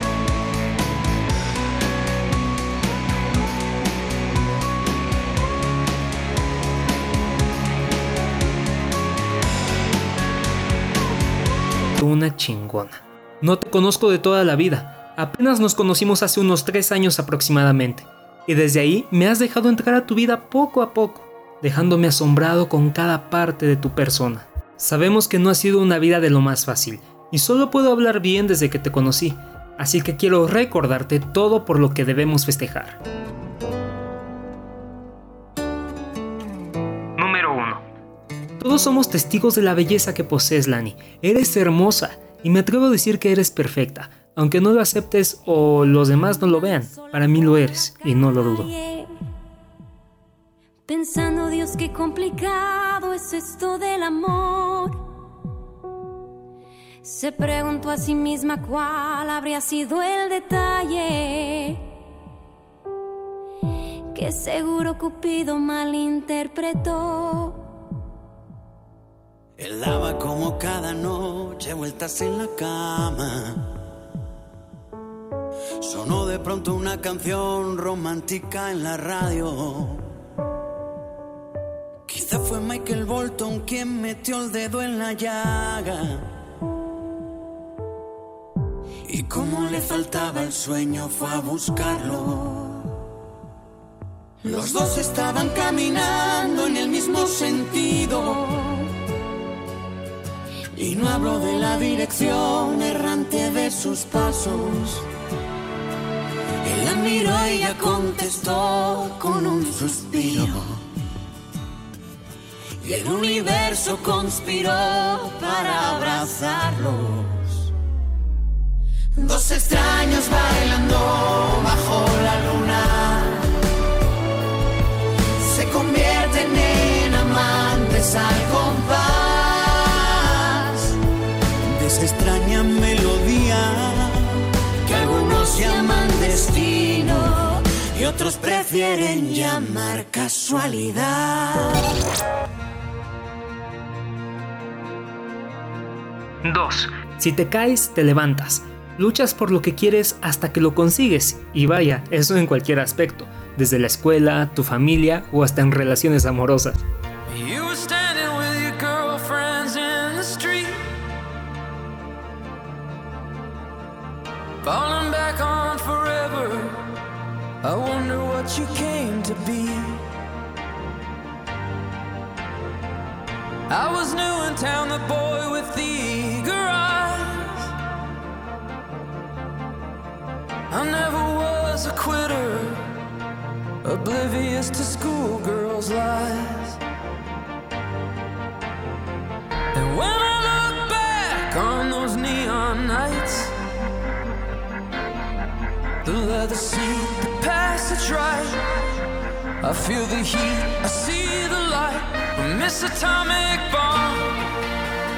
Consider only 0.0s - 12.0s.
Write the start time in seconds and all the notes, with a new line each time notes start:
Already playing: A2 E3 A4 C#5 E5 B5
0.01 A1 E3 A3 C#4 E4 C#5, ride, tambourine
0.06 A3
0.25 A2 E3 A3, kick, ride
0.42 tambourine
0.51 A1 E3 A3, ride
0.55 tambourine
0.76 C#2 A2 E3 B4, snare, ride
0.81 A3 C#4 E4, tambourine
0.95 tambourine
1.03 A1 E3 A3 C#4 E4, kick, ride
1.07 A3, tambourine
1.28 B1 B2 A4 B4 F#5 C#6, kick, tambourine, crash
1.32 F#3 B3 C#4
1.53 B1 B3 C#4 B4, ride
1.58 F#3 B3
1.79 B2 F#3 C#5, snare, ride, tambourine
1.83 B1 B3 C#4
1.95 snare
2.04 B1 B3 C#4, ride, tambourine
2.09 F#3 B3
2.29 B1 B2 F#3 B3 C#5, kick, ride
2.34 tambourine
2.45 tambourine
2.56 B1 F#3 B3, ride, tambourine
2.70 tambourine
2.82 B1 B2 F#3 B3 B4, snare, ride, tambourine
2.86 C#4
3.08 B1 F#3 B3 C#4, kick, ride, tambourine
3.32 B1 B2 F#3 B3 C#4 A4, kick, ride, tambourine
3.47 tambourine
3.57 F#3 B3 C#4, ride
3.83 B1 B2 F#3 B3 C#4, snare, ride, tambourine
3.98 tambourine
4.04 G#4
4.09 B1 F#3 B3 C#4, ride, tambourine
4.33 B2 F#3 B3 B4, kick, ride, tambourine
4.49 tambourine
4.58 B1 F#3 B3, ride, tambourine
4.63 C#5
4.86 C#2 B2 F#3 B3 C#4, snare, ride, tambourine
5.11 B1 F#3 B3 C#4, kick, ride, tambourine
5.35 C#2 C#3 F3 G#3 C#4 G#4 C#5 F5 C#6, kick, ride, tambourine
5.61 C#2 F3 G#3 C#4, ride
5.87 C#2 C#3 F3 G#3 C#4, snare, ride, tambourine
6.00 snare, tambourine
6.11 C#2 F3 G#3 C#4, ride
6.36 C#2 C#3 G#3 B4, kick, ride, tambourine
6.40 C#4
6.51 tambourine
6.63 C#2 G#3 C#4, ride, tambourine
6.76 tambourine
6.86 C#2 C#3 F3 G#3 C#4 B4, snare, ride, tambourine
7.13 C#2 F3 G#3 C#4, kick, ride, tambourine
7.38 C#2 C#3 F3 G#3 G#4, kick, ride, tambourine
7.43 C#4
7.53 tambourine
7.65 F3 G#3 C#4, ride
7.79 tambourine
7.87 C#2 G#4
7.91 C#3 F3 G#3 C#4, snare, ride, tambourine
8.05 snare
8.16 C#2 F3 G#3 C#4 F#4, ride, tambourine
8.30 tambourine
8.40 C#3 G#3 C#4 F4, kick, ride
8.66 C#2 G#3 C#4, ride
8.80 tambourine
8.92 F2 C#3 F3 G#3 C#4 C#5, ride, tambourine
9.05 tambourine
9.17 G#2 F3 G#3 C#4, ride, tambourine
9.30 tambourine
9.42 F#1 F#2 C#3 F#3 A3 C#4 F#4 A4 B4 C#5 F#5 C#6, kick, crash, ride
9.68 F#1 A3 C#4 F#4 B4, ride, tambourine
9.93 F#2 F#3 A3 C#4 F#4 A4, snare, ride, tambourine
10.17 F#1 F#3 C#4 F#4 C#5, ride, tambourine
10.21 C#3 F#3 A3
10.43 F#1 F#2 C#3 F#3 A3 C#4, ride, tambourine
10.47 F#4
10.69 F#1 C#3 F#3 A3 C#4 F#4, kick, snare, ride
10.93 F#2 C#3 F#3 A3 C#4 F#4 A4, snare, ride, tambourine
10.97 F#1
11.19 F#1 C#3 F#3 C#4 F#4, kick, ride, tambourine
11.23 A3
11.45 F#1 F#2 C#3 F#3 A3 C#4 C#5 E5, kick, ride
11.49 F#4
11.70 F#1 C#4 F#4, ride, tambourine
11.75 A3
11.95 F#1 F#3 A3 B4, snare, ride, tambourine